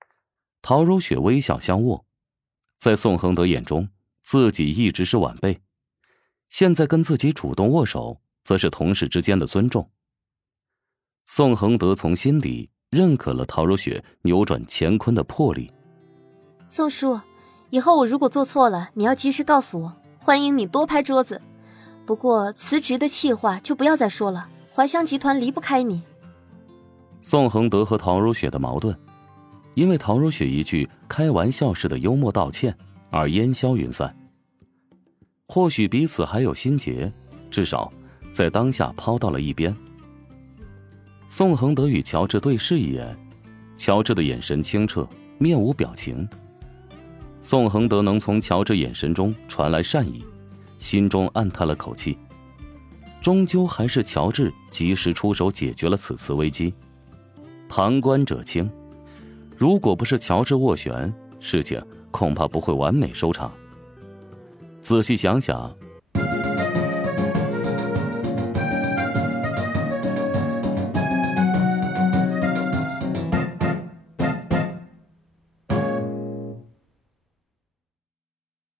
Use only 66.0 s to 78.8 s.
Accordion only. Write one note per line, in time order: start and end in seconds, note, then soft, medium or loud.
66.17 66.62 F5 loud
66.59 67.06 D#5 loud
67.05 67.47 C#5 medium
67.52 67.64 A#4 medium
67.65 68.21 A#4 medium
68.56 69.02 G5 loud
68.97 69.45 F5 loud
69.43 69.51 D#5 medium
69.52 69.59 F5 medium
69.59 69.90 D#5 loud
69.91 70.03 C#5 medium
70.04 70.60 C#5 medium
70.96 71.41 G#5 loud
71.37 71.80 F#5 loud
71.84 72.25 F#5 medium
72.30 72.45 D#5 medium
72.42 72.98 F5 medium
73.32 73.42 D#5 medium
73.32 73.42 F5 medium
73.32 73.42 A5 medium
73.60 73.71 D#5 medium
73.60 73.71 F5 medium
73.60 73.71 A5 medium
74.21 74.31 D#5 medium
74.21 74.31 F5 medium
74.21 74.31 A5 medium
74.53 74.62 D#5 medium
74.53 74.62 F5 medium
74.53 74.62 A5 medium
75.70 75.98 C#5 medium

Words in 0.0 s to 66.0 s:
陶如雪微笑相握，在宋恒德眼中。自己一直是晚辈，现在跟自己主动握手，则是同事之间的尊重。宋恒德从心底认可了陶如雪扭转乾坤的魄力。宋叔，以后我如果做错了，你要及时告诉我。欢迎你多拍桌子，不过辞职的气话就不要再说了。怀香集团离不开你。宋恒德和陶如雪的矛盾，因为陶如雪一句开玩笑式的幽默道歉。而烟消云散。或许彼此还有心结，至少在当下抛到了一边。宋恒德与乔治对视一眼，乔治的眼神清澈，面无表情。宋恒德能从乔治眼神中传来善意，心中暗叹了口气。终究还是乔治及时出手解决了此次危机。旁观者清，如果不是乔治斡旋，事情。恐怕不会完美收场。仔细想想，